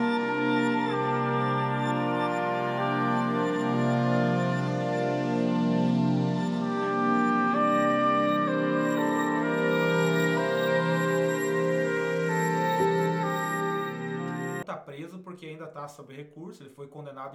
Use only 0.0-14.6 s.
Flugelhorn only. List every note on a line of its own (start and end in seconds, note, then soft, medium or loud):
0.00 0.93 A#4 loud
0.92 1.84 G4 medium
1.85 2.76 F4 medium
2.79 3.44 G4 medium
3.74 4.66 F4 loud
4.69 5.61 F4 medium
6.60 7.57 G4 loud
7.55 8.50 D5 loud
8.48 8.99 C5 loud
8.97 9.45 A4 medium
9.43 10.39 A#4 loud
10.38 11.56 C5 loud
11.82 12.30 A#4 medium
12.29 13.25 A4 loud
13.23 13.97 G4 loud
14.20 14.63 F4 loud